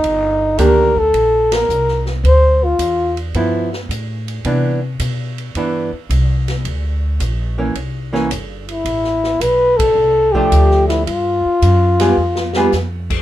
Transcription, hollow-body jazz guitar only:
X:1
M:4/4
L:1/8
Q:"Swing" 1/4=109
K:C
V:1 name="Hollow-body jazz guitar"
z2 [_E,_B,DG] z4 z | z4 [F,B,E] z3 | [E,B,D] z3 [E,B,D] z3 | z3 [E,_B,_D] z [E,B,D] z2 |
z4 z [F,A,DG]3 | z3 [G,B,F_A] z [G,B,FA] z2 |]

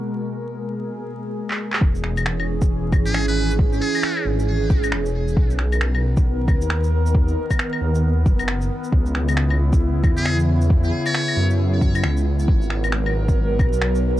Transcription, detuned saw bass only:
X:1
M:4/4
L:1/16
Q:"Swing 16ths" 1/4=135
K:Elyd
V:1 name="Detuned saw bass" clef=bass
z16 | E,,,8- E,,,2 F,,, G,,,4- G,,,- | G,,,2 z4 G,,,4 G,,,2 E,,,4 | B,,,8- B,,,2 C,, D,,4- D,,- |
D,,2 z4 D,,4 F,,,4 z2 | C,,8- C,,2 D,, E,,4- E,,- | E,,2 z4 F,,4 F,,2 C,,4 | G,,,8- G,,,2 A,,, B,,,4- B,,, |]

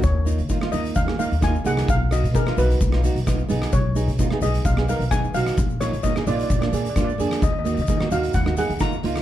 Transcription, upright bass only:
X:1
M:4/4
L:1/16
Q:1/4=130
K:Ebm
V:1 name="Upright bass" clef=bass
E,,3 E,3 E,,2 E,,3 E,,3 =C,,2 | =B,,,3 =B,,3 B,,,2 B,,,3 B,,,3 B,,,2 | C,,3 C,3 C,,2 C,,3 C,,3 C,,2 | B,,,3 B,,3 B,,,2 B,,,2 B,,2 A,,2 F,,2 |
E,,3 E,3 E,,2 E,,3 E,,3 D,,2 |]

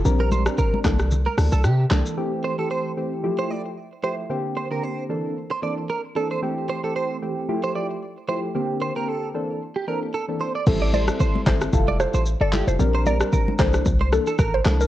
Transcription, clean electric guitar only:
X:1
M:4/4
L:1/16
Q:"Swing 16ths" 1/4=113
K:Aphr
V:1 name="Clean electric guitar"
z B c z B2 z3 B z A G2 z2 | z2 c A c2 z3 c d z3 c z | z2 c B c2 z3 c d z B z A c | z2 c A c2 z3 c d z3 c z |
z2 c B A2 z3 G B z A z c d | z d c z c2 z3 d z c z A G z | z c B z B2 z3 c z A B2 z2 |]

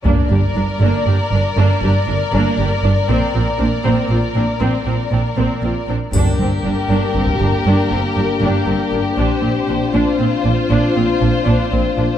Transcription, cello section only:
X:1
M:12/8
L:1/8
Q:3/8=79
K:Gm
V:1 name="Cello section" clef=bass
G,, G,, G,, G,, G,, G,, G,, G,, G,, G,, G,, G,, | B,, B,, B,, B,, B,, B,, B,, B,, B,, B,, B,, B,, | G,, G,, G,, G,, G,, G,, G,, G,, G,, G,, G,, G,, | B,, B,, B,, B,, B,, B,, B,, B,, B,, B,, B,, B,, |]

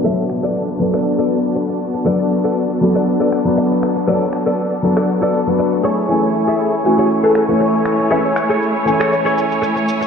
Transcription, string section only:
X:1
M:4/4
L:1/8
Q:"Swing 16ths" 1/4=119
K:Bdor
V:1 name="String section"
[B,DFA]8- | [B,DFA]8- | [B,DFA]6- [B,DFA] [A,Ecg]- | [A,Ecg]8- |
[A,Ecg]8 |]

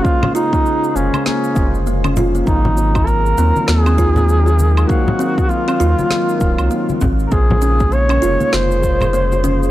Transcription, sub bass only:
X:1
M:4/4
L:1/16
Q:"Swing 16ths" 1/4=99
K:Bbm
V:1 name="Sub bass" clef=bass
z6 F,,, z3 F,,,6 | A,,,6 E,, z E,,8 | z6 E,, z3 E,,, C,, z2 A,,,2 | B,,,6 F,,, z F,,,8 |]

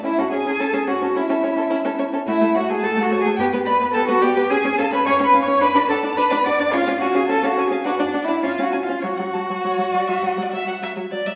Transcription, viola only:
X:1
M:4/4
L:1/16
Q:1/4=107
K:A
V:1 name="Viola"
C C C C C C C C C C C C C C C C | [K:C#phr] A, A, A, A, A, A, A, A, B, B, B, B, B, B, B, B, | C C C C C C C C D D D D D D D D | C C C C C C C C D D D D C C C C |
F, F, F, F, F, F, F, F, F, F, F, F, F, F, F, F, |]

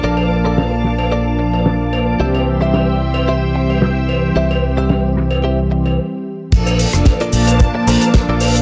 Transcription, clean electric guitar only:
X:1
M:4/4
L:1/16
Q:"Swing 16ths" 1/4=111
K:Bblyd
V:1 name="Clean electric guitar"
[ABd]2 z [ABd]3 z2 [ABd] z6 z | [Gce]2 z [Gce]3 z2 [Gce] z6 z | [Gce]2 z [Gce]3 z2 [Gce] z6 z | z4 z [FABd]2 z3 [FABc]2 z [FABd] z2 |]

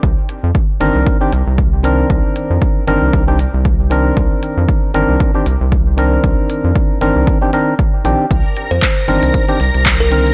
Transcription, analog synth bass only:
X:1
M:4/4
L:1/16
Q:"Swing 16ths" 1/4=116
K:Cm
V:1 name="Analog synth bass" clef=bass
C,, z2 F,, z2 G,,, C,, z2 C,, C,,4 z | C,, z2 F,, z2 G,,, C,, C,,2 z C,,4 z | C,, z2 F,, z2 G,,, C,, z2 C,, C,,4 z | C,, z2 F,, z2 G,,, C,, z6 B,,, z |
C,, z2 F,, z2 G,,, C,, z2 C,, C,,4 z |]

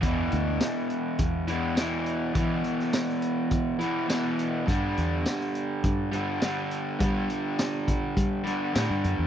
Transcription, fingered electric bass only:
X:1
M:4/4
L:1/16
Q:1/4=103
K:Em
V:1 name="Fingered electric bass" clef=bass
E,,2 D,,2 z4 E,,8 | E,2 z6 E,8 | G,,2 E,,2 z4 G,,8 | G,2 z6 G,4 A,, G,, F,, E,, |]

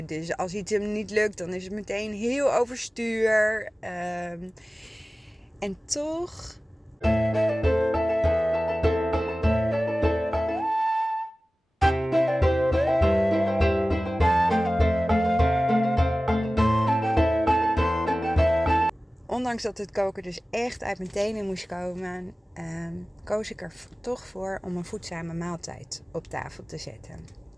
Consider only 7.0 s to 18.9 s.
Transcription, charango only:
X:1
M:2/4
L:1/16
Q:1/4=101
K:Am
V:1 name="Charango"
[EAcea]2 [EAea] [EAa] [EAcea]2 [EAea] [EAa] | [EAcea]2 [EAea] [EAa] [EAcea]2 [EAea] [EAa] | [EAcea]2 [EAea] [EAa] [EAcea]2 [EAea] [EAa] | z8 |
[EGceg]2 [Eceg] [Ecg] [EGceg]2 [Eceg] [Ecg] | [EGceg]2 [Eceg] [Ecg] [EGceg]2 [Eceg] [Ecg] | [Acf]2 [Acf] [cf] [Acf]2 [Acf] [cf] | [Acf]2 [Acf] [cf] [Acf]2 [Acf] [cf] |
[EAcea]2 [EAea] [EAa] [EAcea]2 [EAea] [EAa] | [EAcea]2 [EAea] [EAa] [EAcea]2 [EAea] [EAa] |]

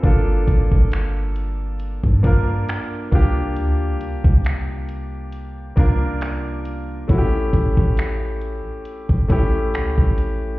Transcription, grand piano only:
X:1
M:4/4
L:1/8
Q:"Swing 16ths" 1/4=68
K:Cmix
V:1 name="Grand piano"
[B,DFA]3 z2 [B,DFB]2 [B,DFG]- | [B,DFG]2 z3 [B,DFB]2 z | [A,^CE^FG]3 z2 [A,CEG]2 z |]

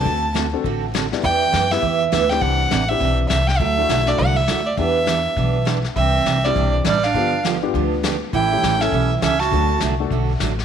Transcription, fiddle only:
X:1
M:4/4
L:1/8
Q:"Swing" 1/4=203
K:Dmix
V:1 name="Fiddle"
a2 z6 | g3 e2 z e g | f3 e2 z e g | e3 d f e2 d |
e6 z2 | e3 d2 z d =f- | =f2 z6 | g3 e2 z e a- |
a2 z6 |]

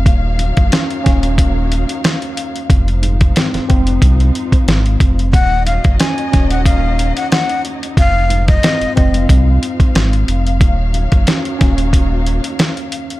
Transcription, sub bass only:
X:1
M:4/4
L:1/16
Q:"Swing 16ths" 1/4=91
K:Ebdor
V:1 name="Sub bass" clef=bass
E,,,3 G,,, z2 E,,,4- E,,, z4 z | F,,,4 z F,,, F,,,2 C,,2 z2 A,,,2 F,,,2 | E,,,3 G,,, z2 E,,,4- E,,, z4 z | F,,,4 z F,,, F,,,2 C,,2 z2 A,,,2 F,,,2 |
E,,,3 G,,, z2 E,,,4- E,,, z4 z |]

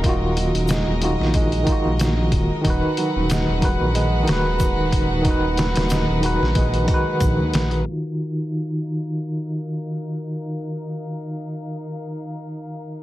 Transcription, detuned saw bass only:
X:1
M:4/4
L:1/16
Q:"Swing 16ths" 1/4=92
K:Ebm
V:1 name="Detuned saw bass" clef=bass
E,,,3 E,,,2 E,,,2 B,,,3 z B,,,3 E,,, z | ^D,,, z2 D,,,2 D,,,2 B,,,3 D,,,4 D,,, D,,,- | ^D,,,3 D,,,2 D,,,2 B,,,3 z2 B,,, ^D,, B,,,2 | z16 |
z16 |]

